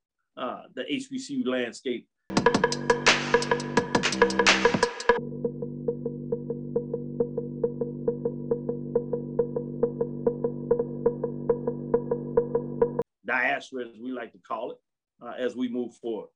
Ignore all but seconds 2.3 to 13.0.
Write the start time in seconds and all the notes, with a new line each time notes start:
2.37 G1, kick, closed hi-hat
2.46 cross-stick
2.54 kick, closed hi-hat
2.64 cross-stick
2.72 closed hi-hat
2.90 cross-stick, closed hi-hat
3.07 cross-stick, clap, closed hi-hat
3.34 cross-stick
3.42 closed hi-hat
3.51 cross-stick
3.60 closed hi-hat
3.77 kick, cross-stick, closed hi-hat
3.95 kick, cross-stick, closed hi-hat
4.04 clap
4.12 C2, closed hi-hat
4.22 cross-stick
4.30 closed hi-hat
4.39 cross-stick
4.48 clap, closed hi-hat
4.65 D1, cross-stick
4.74 kick
4.83 cross-stick, closed hi-hat
5.00 closed hi-hat
5.09 cross-stick
5.18 G1, cross-stick
5.44 cross-stick
5.62 cross-stick
5.88 cross-stick
6.05 cross-stick
6.32 cross-stick
6.50 cross-stick
6.76 cross-stick
6.93 cross-stick
7.20 cross-stick
7.37 cross-stick
7.63 cross-stick
7.81 cross-stick
8.08 cross-stick
8.25 cross-stick
8.51 cross-stick
8.69 cross-stick
8.95 cross-stick
9.13 cross-stick
9.39 cross-stick
9.56 cross-stick
9.83 cross-stick
10.01 cross-stick
10.26 cross-stick
10.44 cross-stick
10.71 cross-stick
10.79 G1, cross-stick
11.06 cross-stick
11.23 cross-stick
11.49 cross-stick
11.67 cross-stick
11.94 cross-stick
12.11 cross-stick
12.37 cross-stick
12.55 cross-stick
12.81 cross-stick
12.99 cross-stick